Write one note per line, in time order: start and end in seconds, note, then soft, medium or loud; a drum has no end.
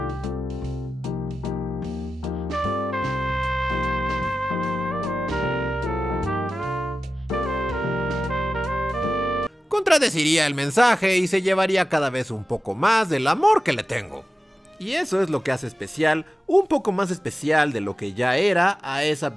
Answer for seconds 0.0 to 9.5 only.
0.00 0.58 C2 medium
0.00 0.45 G4 medium
0.09 open hi-hat soft
0.23 0.84 G3 soft
0.23 0.84 C4 soft
0.23 0.84 F4 soft
0.23 0.84 A4 medium
0.23 closed hi-hat soft
0.50 open hi-hat soft
0.62 1.78 C2 medium
0.62 open hi-hat soft
1.04 1.27 F3 medium
1.04 1.27 A#3 soft
1.04 1.27 D#4 soft
1.04 1.27 G4 medium
1.04 closed hi-hat soft
1.31 open hi-hat soft
1.43 2.04 F3 medium
1.43 2.04 A#3 medium
1.43 2.04 D#4 medium
1.43 2.04 G4 medium
1.43 closed hi-hat soft
1.82 2.58 D#2 medium
1.82 open hi-hat soft
2.23 2.46 F3 medium
2.23 2.47 A#3 medium
2.23 2.47 D#4 medium
2.23 2.47 G4 medium
2.23 closed hi-hat soft
2.50 2.88 D5 medium
2.50 snare soft
2.50 open hi-hat soft
2.63 3.00 G2 medium
2.63 3.24 G3 medium
2.63 3.25 C4 medium
2.63 3.25 F4 medium
2.63 3.25 A4 medium
2.63 open hi-hat soft
2.92 4.93 C5 loud
3.02 4.18 C2 medium
3.02 snare soft
3.02 open hi-hat soft
3.30 kick soft
3.43 closed hi-hat soft
3.70 4.21 F3 medium
3.70 4.21 A#3 medium
3.70 4.21 D#4 soft
3.70 4.21 G4 medium
3.70 open hi-hat soft
3.83 closed hi-hat soft
4.09 snare soft
4.09 open hi-hat soft
4.22 5.24 G1 medium
4.22 open hi-hat soft
4.50 5.01 F3 medium
4.50 5.01 A#3 medium
4.50 5.01 D#4 medium
4.50 5.01 G4 medium
4.63 open hi-hat soft
4.92 5.05 A#3 medium
4.92 5.08 D5 medium
5.03 5.64 F3 medium
5.03 5.28 G3 medium
5.03 5.64 A#3 soft
5.03 5.64 D#4 soft
5.03 5.64 G4 medium
5.03 5.31 C5 medium
5.03 closed hi-hat soft
5.28 5.42 C#2 medium
5.28 5.86 G3 medium
5.28 5.88 A#4 medium
5.28 snare medium
5.28 ride medium
5.42 6.19 C2 medium
5.42 5.66 G3 soft
5.42 5.66 C4 soft
5.42 5.66 F4 soft
5.42 5.66 A4 medium
5.82 6.24 F3 medium
5.82 6.06 F#3 medium
5.82 6.06 B3 medium
5.82 6.06 E4 medium
5.82 6.06 G#4 medium
5.82 6.24 A4 medium
5.82 closed hi-hat soft
6.10 6.44 F3 medium
6.10 6.44 A#3 soft
6.10 6.44 D#4 medium
6.10 6.44 G4 medium
6.22 6.60 G2 medium
6.22 6.48 D#3 medium
6.22 6.49 G4 medium
6.22 closed hi-hat medium
6.49 6.95 D3 medium
6.49 6.96 F4 medium
6.49 open hi-hat soft
6.62 7.78 C2 medium
6.62 open hi-hat soft
7.03 closed hi-hat soft
7.29 7.81 G3 medium
7.29 7.46 A#3 medium
7.29 7.81 C4 medium
7.29 7.81 F4 medium
7.29 7.81 A4 medium
7.29 7.48 D5 medium
7.29 open hi-hat soft
7.43 7.70 G3 medium
7.43 7.73 C5 medium
7.43 open hi-hat soft
7.69 8.24 G3 medium
7.69 8.24 A#4 medium
7.69 kick medium
7.69 ride medium
7.82 8.98 C2 medium
7.82 8.95 F3 medium
7.82 8.95 A#3 soft
7.82 8.95 D#4 soft
7.82 8.95 G4 medium
8.10 snare soft
8.24 8.49 G3 medium
8.24 closed hi-hat soft
8.29 8.50 C5 medium
8.52 8.68 G3 medium
8.52 8.68 A#4 medium
8.64 8.91 C5 medium
8.64 closed hi-hat soft
8.68 8.92 G3 medium
8.89 9.47 A#3 medium
8.89 open hi-hat soft
8.94 9.47 D5 loud
9.02 9.47 G1 medium
9.02 9.47 G3 medium
9.02 9.47 C4 soft
9.02 9.47 F4 soft
9.02 9.47 A4 medium
9.02 open hi-hat soft
9.43 open hi-hat soft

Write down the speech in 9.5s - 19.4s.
contradeciría el mensaje y se llevaría cada vez un poco más del amor que le tengo. Y eso es lo que hace especial, un poco más especial de lo que ya era, a esa